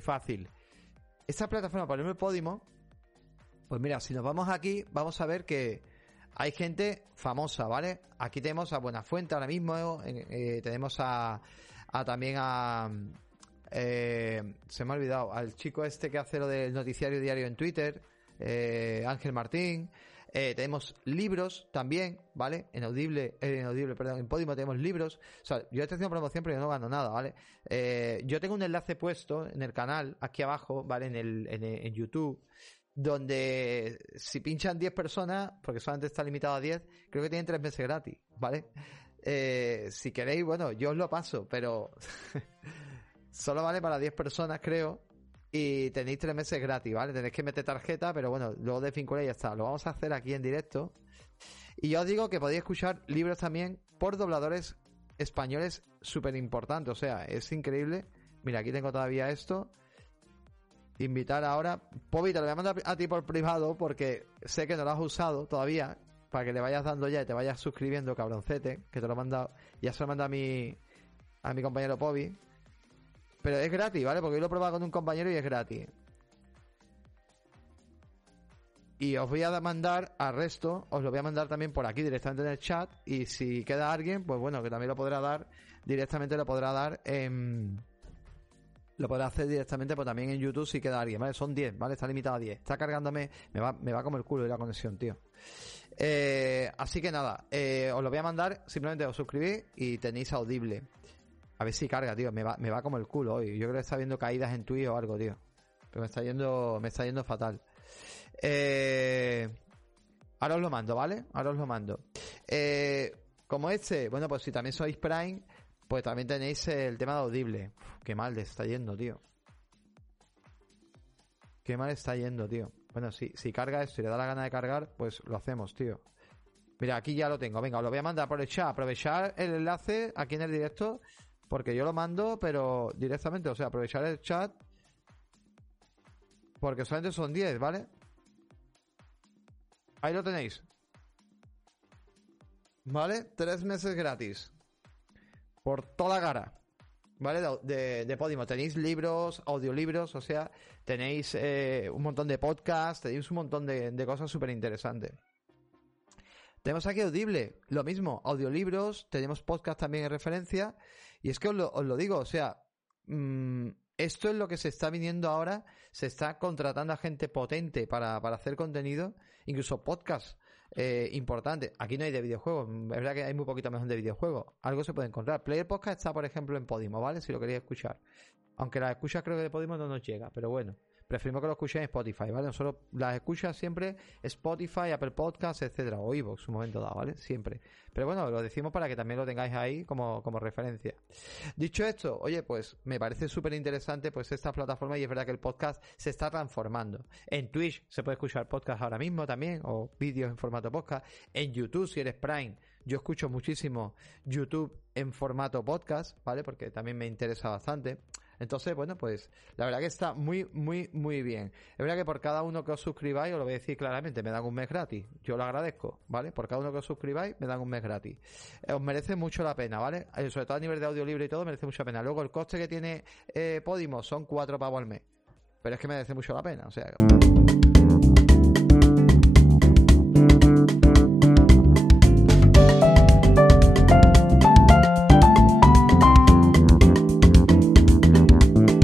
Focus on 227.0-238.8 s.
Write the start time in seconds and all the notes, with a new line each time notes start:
Already playing: A2
227.09 D3 G3 C4 D4, kick
227.22 G1, kick, cross-stick, closed hi-hat
227.36 A1
227.48 cross-stick, closed hi-hat
227.63 muted fretless electric bass stroke, kick
227.75 E2 D3 G3 C4 D4, kick, cross-stick, closed hi-hat
227.90 closed hi-hat
228.02 C2, closed hi-hat
228.17 kick, cross-stick
228.29 D2 D3 G3 C4 E4, kick, cross-stick, closed hi-hat
228.43 closed hi-hat
228.56 cross-stick, closed hi-hat
228.70 D3, kick, closed hi-hat
228.82 kick, cross-stick, closed hi-hat
228.97 D3 G3 C4 D4, closed hi-hat
229.08 D2, cross-stick, closed hi-hat
229.23 muted fretless electric bass stroke, kick, closed hi-hat
229.36 D2, kick, cross-stick, closed hi-hat
229.50 closed hi-hat
229.62 D2 D3 G3 C4 E4, cross-stick, closed hi-hat
229.76 kick, closed hi-hat
229.89 D2, kick, cross-stick, closed hi-hat
230.15 D3 G3 C4 E4, closed hi-hat
230.30 kick, cross-stick, closed hi-hat
230.42 D3, kick, cross-stick, closed hi-hat
230.56 closed hi-hat
230.69 cross-stick, closed hi-hat
230.83 D3 G3 C4 E4, kick, closed hi-hat
230.96 kick, cross-stick, closed hi-hat
231.22 D3, cross-stick, closed hi-hat
231.36 D3 G3 C4 E4, kick
231.49 C2, kick, cross-stick, closed hi-hat
231.64 D2
231.76 A5, cross-stick, closed hi-hat
231.90 muted fretless electric bass stroke, kick
232.02 A1 D3 G3 C4 F4 F5, kick, cross-stick, closed hi-hat
232.17 closed hi-hat
232.29 G1 E5, snare
232.42 floor tom
232.54 G1 D3 G3 C4 G4 D5, kick, cross-stick, crash
232.69 cross-stick, closed hi-hat
232.81 E3 E5, muted fretless electric bass stroke, closed hi-hat
232.96 G1, kick, cross-stick, closed hi-hat
233.09 kick, closed hi-hat
233.22 G1 D3 G3 C4 G4, cross-stick, closed hi-hat
233.36 D3 D5, closed hi-hat
233.50 F1, kick, cross-stick, closed hi-hat
233.62 kick, closed hi-hat
233.76 F1, cross-stick, closed hi-hat
233.88 D3 F3 G3 C4 F4 F5, cross-stick, closed hi-hat
234.03 F1, kick
234.15 kick, cross-stick, closed hi-hat
234.29 C2, closed hi-hat
234.41 D3 G3 C4 G4 A5, cross-stick, closed hi-hat
234.46 A3
234.56 A1, kick
234.69 D2 F3 F5, kick, cross-stick, closed hi-hat
234.83 cross-stick
234.96 muted fretless electric bass stroke, closed hi-hat
235.10 D3 G3 C4 F4 G5, kick, cross-stick
235.22 A5, muted fretless electric bass stroke, kick, closed hi-hat
235.26 A3
235.36 A1, cross-stick, closed hi-hat
235.49 closed hi-hat
235.62 D2 C3 D3 G3 B3 G4 B5, kick, cross-stick, closed hi-hat
235.75 kick, closed hi-hat
235.89 F2, cross-stick
236.01 C2 C4 C6, cross-stick, closed hi-hat
236.16 kick
236.27 F2 D3 G3 C4 F4, kick, cross-stick, closed hi-hat
236.43 closed hi-hat
236.54 E2, cross-stick, closed hi-hat
236.68 kick, closed hi-hat
236.81 F2 E3 A3 D4 G4, kick, cross-stick, closed hi-hat
236.96 cross-stick, closed hi-hat
237.09 muted fretless electric bass stroke, closed hi-hat
237.22 F2, kick, cross-stick, closed hi-hat
237.35 kick, closed hi-hat
237.48 F2 E3 A3 D4 E4, cross-stick, closed hi-hat
237.62 closed hi-hat
237.76 E2, kick, cross-stick, closed hi-hat
237.88 kick, closed hi-hat
238.03 E2, cross-stick, closed hi-hat
238.13 E3 A3 D4 G4, cross-stick, closed hi-hat
238.29 E2, kick
238.41 kick, cross-stick, closed hi-hat
238.56 A2, closed hi-hat
238.67 E3 A3 D4 G4, muted fretless electric bass stroke, cross-stick, closed hi-hat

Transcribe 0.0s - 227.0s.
fácil. Esta plataforma, por ejemplo, Podimo, pues mira, si nos vamos aquí, vamos a ver que hay gente famosa, ¿vale? Aquí tenemos a Buenafuente ahora mismo, eh, tenemos a, también a... Eh, se me ha olvidado, al chico este que hace lo del noticiario diario en Twitter, Ángel Martín. Tenemos libros también, ¿vale? En Audible, en Audible, perdón, en Podimo tenemos libros. O sea, yo estoy haciendo promoción pero yo no gano nada, ¿vale? yo tengo un enlace puesto en el canal, aquí abajo, ¿vale? En, el, en, en YouTube donde si pinchan 10 personas, porque solamente está limitado a 10, creo que tienen 3 meses gratis, ¿vale? Eh, si queréis, bueno, yo os lo paso, pero solo vale para 10 personas, creo, y tenéis 3 meses gratis, ¿vale? Tenéis que meter tarjeta, pero bueno, luego desvinculáis y ya está. Lo vamos a hacer aquí en directo. Y yo os digo que podéis escuchar libros también por dobladores españoles súper importantes, o sea, es increíble. Mira, aquí tengo todavía esto invitar ahora. Pobi, te lo voy a mandar a ti por privado porque sé que no lo has usado todavía. Para que le vayas dando ya y te vayas suscribiendo, cabroncete, que te lo he mandado. Ya se lo manda a mi, a mi compañero Pobi. Pero es gratis, ¿vale? Porque yo lo he probado con un compañero y es gratis. Y os voy a mandar al resto, os lo voy a mandar también por aquí directamente en el chat. Y si queda alguien, pues bueno, que también lo podrá dar, directamente lo podrá dar en lo podrás hacer directamente, pues también en YouTube si queda alguien, ¿vale? Son 10, ¿vale? Está limitado a 10. Está cargándome, me va, me va como el culo de la conexión, tío. Eh, así que nada, eh, os lo voy a mandar, simplemente os suscribís y tenéis audible. A ver si carga, tío, me va, me va como el culo hoy. Yo creo que está viendo caídas en Twitch o algo, tío. Pero me está yendo, me está yendo fatal. Eh, ahora os lo mando, ¿vale? Ahora os lo mando. Eh, como este, bueno, pues si también sois Prime, pues también tenéis el tema de audible. qué mal está yendo, tío. Qué mal está yendo, tío. Bueno, si, si carga esto y le da la gana de cargar, pues lo hacemos, tío. Mira, aquí ya lo tengo. Venga, os lo voy a mandar por el chat. Aprovechar el enlace aquí en el directo. Porque yo lo mando, pero directamente. O sea, aprovechar el chat. Porque solamente son 10, ¿vale? Ahí lo tenéis. ¿Vale? Tres meses gratis por toda cara. ¿Vale? De, de, Podimo. Tenéis libros, audiolibros, o sea, tenéis eh, un montón de podcasts, tenéis un montón de, cosas súper interesantes. Tenemos aquí Audible, lo mismo, audiolibros, tenemos podcast también en referencia, y es que os lo, digo, o sea, mmm, esto es lo que se está viniendo ahora. Se está contratando a gente potente para, para hacer contenido, incluso podcast eh, importante. Aquí no hay de videojuegos. Es verdad que hay muy poquito mejor de videojuegos. Algo se puede encontrar. Player Podcast está, por ejemplo, en Podimo, ¿vale? Si lo queréis escuchar. Aunque la escucha creo que de Podimo no nos llega, pero bueno preferimos que lo escuchen en Spotify, ¿vale? Nosotros las escuchas siempre Spotify, Apple Podcasts, etcétera, o Evox, un momento dado, ¿vale? Siempre. Pero bueno, lo decimos para que también lo tengáis ahí como, como referencia. Dicho esto, oye, pues me parece súper interesante pues esta plataforma y es verdad que el podcast se está transformando. En Twitch se puede escuchar podcast ahora mismo también, o vídeos en formato podcast. En YouTube, si eres Prime, yo escucho muchísimo YouTube en formato podcast, ¿vale? Porque también me interesa bastante. Entonces, bueno, pues la verdad que está muy, muy, muy bien. Es verdad que por cada uno que os suscribáis, os lo voy a decir claramente, me dan un mes gratis. Yo lo agradezco, ¿vale? Por cada uno que os suscribáis, me dan un mes gratis. Eh, os merece mucho la pena, ¿vale? Eh, sobre todo a nivel de audio libre y todo, merece mucho la pena. Luego, el coste que tiene eh, Podimo son cuatro pavos al mes. Pero es que merece mucho la pena. O sea,